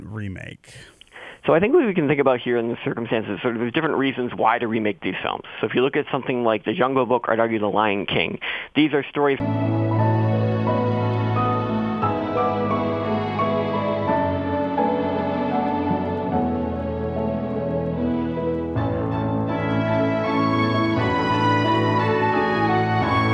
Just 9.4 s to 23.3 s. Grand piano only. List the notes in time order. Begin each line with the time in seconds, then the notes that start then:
Already playing: A2 B3 C#4 A4 C#5 E5 A5
9.62 E3
9.91 B5
9.98 A2 D#5 A5
10.33 B4
10.66 B3 D#5 B5
11.01 A3
11.35 B3 F#5 D#6
11.69 A3
12.02 G#2 G#5 E6
12.35 B4 F#5 D6
12.70 B3 E5 C#6
13.05 A3
13.39 B3 E5 C#6
13.73 G#3 D5 B5
14.07 F#2 D5 A5
14.44 D5
14.78 A3 B4 G#5
15.15 G#3
15.51 A3 A4 F#5
15.90 F#3
16.32 E2 A4 F#5
16.73 C#5
17.16 A3 A4 E5
17.56 G#3
17.97 E2
18.37 E4 B4
18.75 A1
19.01 A4
19.23 C#4
19.48 D4
19.72 C#4
20.00 A4
20.26 C#4
20.50 E2
20.74 E4
20.96 A1
21.18 A4
21.41 D4
21.64 E4
21.87 D4
22.09 A4
22.32 D4
22.56 A2
22.79 F#4
23.01 A1
23.24 A4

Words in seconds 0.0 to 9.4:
remake? So I think what we can think about here in the circumstances, sort of there's different reasons why to remake these films. So if you look at something like The Jungle Book, I'd argue The Lion King. These are stories